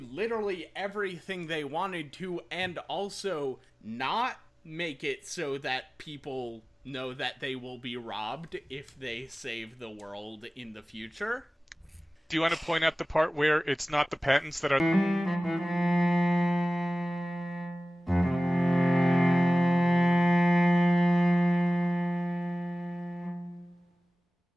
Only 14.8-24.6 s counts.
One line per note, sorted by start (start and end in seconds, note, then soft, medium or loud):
14.80 14.92 E3 medium
14.92 15.28 G3 medium
15.26 15.34 F3 medium
15.45 15.64 E3 medium
15.63 17.60 F3 medium
18.08 18.30 F2 medium
18.31 19.97 C3 soft
18.31 23.25 F3 medium